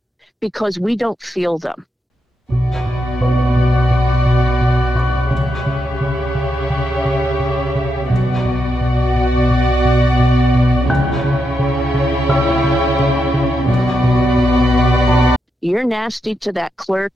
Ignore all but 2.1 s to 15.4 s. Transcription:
2.51 3.18 B1 soft
2.51 5.33 B1 medium
2.51 5.27 B2 soft
2.51 2.73 B2 medium
2.51 5.27 F#4 soft
2.51 5.27 D5 soft
2.51 5.27 F#5 soft
2.51 7.71 B5 soft
2.87 3.08 B2 soft
3.21 3.42 B2 soft
3.21 5.27 B4 soft
3.21 4.95 C#6 soft
3.21 7.72 F#6 soft
3.56 3.77 B2 soft
3.91 4.12 B2 medium
4.26 4.47 B2 soft
4.61 4.82 B2 soft
4.95 5.16 B2 soft
4.95 7.02 C#6 soft
5.31 5.97 C#2 soft
5.31 8.11 C#2 medium
5.31 5.52 C#3 medium
5.31 8.06 C#3 soft
5.31 8.07 G4 soft
5.31 8.07 C#5 soft
5.31 8.07 E5 soft
5.66 5.87 C#3 soft
6.01 6.22 C#3 soft
6.35 6.56 C#3 soft
6.70 6.91 C#3 medium
7.05 7.26 C#3 soft
7.40 7.61 C#3 soft
7.75 7.96 C#3 medium
8.09 10.91 B1 medium
8.09 8.76 B1 soft
8.09 10.85 B2 soft
8.09 8.31 B2 medium
8.09 10.85 F#4 soft
8.09 10.85 D5 medium
8.09 10.86 F#5 soft
8.46 8.66 B2 soft
8.81 9.02 B2 soft
9.16 9.37 B2 soft
9.50 9.71 B2 medium
9.85 10.06 B2 soft
10.20 10.41 B2 soft
10.55 10.76 B2 medium
10.89 11.55 C#2 medium
10.89 13.70 C#2 medium
10.89 13.64 C#3 medium
10.89 11.11 C#3 medium
10.89 13.65 E4 medium
10.89 13.65 C#5 medium
10.89 12.95 G5 soft
10.89 13.65 G5 medium
10.89 12.95 F#6 soft
11.24 11.45 C#3 medium
11.59 11.80 C#3 medium
11.94 12.15 C#3 medium
12.29 12.50 C#3 medium
12.29 14.35 E6 medium
12.64 12.85 C#3 medium
12.98 13.20 C#3 medium
12.98 15.04 E5 soft
13.34 13.55 C#3 medium
13.68 15.36 B1 medium
13.68 14.34 B1 medium
13.68 13.89 B2 medium
13.68 15.36 B2 medium
13.68 15.36 F#4 medium
13.68 15.36 D5 medium
13.68 15.36 F#5 medium
13.68 15.36 B5 soft
14.03 14.24 B2 medium
14.38 14.59 B2 medium
14.38 15.36 F#6 soft
14.73 14.94 B2 soft
15.07 15.30 B2 medium
15.07 15.36 A5 soft
15.07 15.36 A6 soft

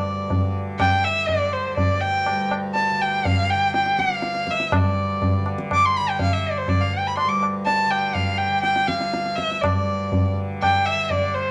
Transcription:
0.00 1.66 D2 medium
0.00 2.28 G2 medium
0.00 0.41 D3 medium
0.00 0.54 D5 medium
0.30 tabla tin medium
0.30 tabla ge medium
0.41 1.04 D3 medium
0.79 1.06 G5 medium
0.79 tabla na medium
0.79 tabla ge medium
1.04 2.91 D3 soft
1.04 1.29 E5 medium
1.28 1.54 D5 medium
1.28 tabla tin medium
1.28 tabla ge medium
1.53 1.76 C5 medium
1.66 4.16 D2 medium
1.76 2.02 D5 medium
1.76 tabla tin medium
1.76 tabla ge medium
2.00 2.50 G5 medium
2.26 4.76 G2 medium
2.26 tabla na medium
2.51 tabla na medium
2.74 3.03 A5 medium
2.74 tabla tin medium
2.91 3.54 D3 medium
3.01 3.27 G5 medium
3.25 3.52 F5 medium
3.25 tabla tin medium
3.25 tabla ge medium
3.50 5.39 D3 soft
3.50 3.74 G5 medium
3.74 4.01 G5 medium
3.74 tabla te medium
3.86 tabla te medium
3.99 4.52 F5 medium
3.99 tabla ke medium
4.10 tabla te soft
4.16 6.62 D2 medium
4.22 tabla te medium
4.35 tabla te medium
4.47 4.66 E5 medium
4.47 tabla ke soft
4.60 tabla te medium
4.66 4.78 E5 soft
4.72 tabla na medium
4.72 tabla ge medium
4.77 7.24 G2 medium
4.77 5.48 D5 medium
5.22 tabla tin medium
5.22 tabla ge medium
5.39 6.01 D3 medium
5.46 tabla na medium
5.58 tabla ke medium
5.71 5.87 D6 medium
5.71 tabla na medium
5.71 tabla ge medium
5.86 5.98 C6 medium
5.97 6.11 B5 medium
6.01 7.86 D3 medium
6.09 6.20 G5 medium
6.19 6.34 F5 medium
6.19 tabla tin medium
6.19 tabla ge medium
6.33 6.48 E5 medium
6.46 6.59 D5 medium
6.58 6.70 C5 medium
6.62 9.10 D2 medium
6.68 6.82 D5 medium
6.68 tabla tin medium
6.68 tabla ge medium
6.81 6.95 F5 medium
6.93 7.09 G5 medium
7.07 7.17 B5 medium
7.17 7.30 C6 medium
7.17 tabla na medium
7.24 9.72 G2 medium
7.29 7.42 D6 medium
7.43 tabla na medium
7.66 7.92 A5 medium
7.66 tabla tin medium
7.86 8.48 D3 medium
7.90 8.16 G5 medium
7.90 tabla na medium
8.14 8.40 F5 medium
8.14 tabla tin medium
8.14 tabla ge medium
8.38 8.62 G5 medium
8.48 10.34 D3 medium
8.62 8.89 G5 medium
8.62 tabla te medium
8.76 tabla te medium
8.87 9.37 F5 medium
8.87 tabla ke medium
9.01 tabla te soft
9.11 11.51 D2 soft
9.11 tabla te medium
9.26 tabla te medium
9.36 9.63 E5 medium
9.36 tabla ke medium
9.51 tabla te medium
9.61 10.35 D5 medium
9.61 tabla na medium
9.61 tabla ge medium
9.72 11.51 G2 medium
10.12 tabla tin medium
10.12 tabla ge medium
10.34 10.94 D3 medium
10.62 10.87 G5 medium
10.62 tabla na medium
10.62 tabla ge medium
10.85 11.12 E5 medium
10.94 11.51 D3 soft
11.10 11.36 D5 medium
11.10 tabla tin medium
11.10 tabla ge medium
11.34 11.51 C5 medium

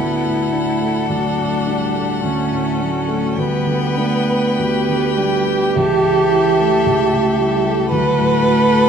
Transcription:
0.00 1.09 D2 soft
0.00 0.24 A2 soft
0.00 0.13 A3 soft
0.00 0.53 B3 medium
0.00 0.53 D4 soft
0.00 1.08 E4 medium
0.00 3.40 A4 soft
0.00 3.34 F#5 soft
0.24 0.70 A2 soft
0.53 1.13 A3 medium
0.53 0.98 D4 soft
0.82 1.27 A3 soft
1.09 2.22 D2 soft
1.09 1.69 F#3 medium
1.09 2.22 D4 medium
1.38 1.84 A2 soft
1.67 2.26 G3 medium
1.67 2.13 D4 soft
1.95 2.41 A3 soft
2.23 3.34 D2 soft
2.23 2.83 A3 soft
2.23 3.39 C#4 medium
2.52 2.97 A2 soft
2.79 3.38 F#3 medium
2.79 3.25 D4 soft
3.08 3.37 A3 soft
3.36 4.57 D2 medium
3.36 3.99 G3 medium
3.36 4.60 B3 medium
3.36 5.77 B4 medium
3.36 5.77 G5 soft
3.67 4.16 D3 soft
3.97 4.62 A3 medium
3.97 4.47 D4 soft
4.28 4.77 B3 soft
4.59 5.72 D2 soft
4.59 5.19 B3 medium
4.59 7.89 G4 medium
4.89 5.36 D3 soft
5.18 5.76 G3 medium
5.18 5.64 D4 soft
5.47 5.76 B3 soft
5.75 6.85 C#2 medium
5.75 6.87 E3 medium
5.75 7.91 A4 medium
5.75 7.89 E5 medium
6.04 6.48 C#3 soft
6.32 6.75 E4 soft
6.60 7.03 A3 soft
6.86 7.88 C#2 medium
6.86 7.40 A3 medium
7.13 7.55 C#3 soft
7.39 7.91 G3 medium
7.39 7.82 E4 medium
7.67 7.92 A3 soft
7.90 8.88 D2 medium
7.90 8.44 F#3 medium
7.90 8.88 A4 medium
7.90 8.88 B4 loud
7.90 8.88 F#5 medium
8.18 8.59 A2 soft
8.42 8.88 A3 medium
8.42 8.86 F#4 soft
8.71 8.88 A3 soft

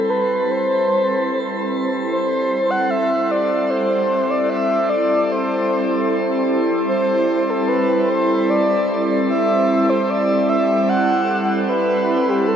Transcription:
0.00 12.55 G3 medium
0.00 12.55 C4 medium
0.00 12.55 E4 medium
0.00 0.11 A4 loud
0.00 12.55 A4 medium
0.10 0.52 B4 loud
0.51 1.70 C5 loud
2.12 2.72 C5 loud
2.70 2.92 F#5 medium
2.90 3.33 E5 loud
3.31 3.72 D5 loud
3.70 4.32 C5 loud
4.30 4.51 D5 medium
4.49 4.91 E5 loud
4.89 5.33 D5 medium
5.32 6.51 C5 medium
6.88 7.51 C5 loud
7.50 7.70 A4 medium
7.68 8.11 B4 medium
8.09 8.51 C5 medium
8.50 9.10 D5 loud
9.30 9.91 E5 loud
9.89 10.11 C5 medium
10.10 10.51 D5 loud
10.49 10.91 E5 loud
10.89 11.49 F#5 loud
11.68 12.31 B4 loud
12.29 12.49 G4 medium
12.47 12.55 A4 loud

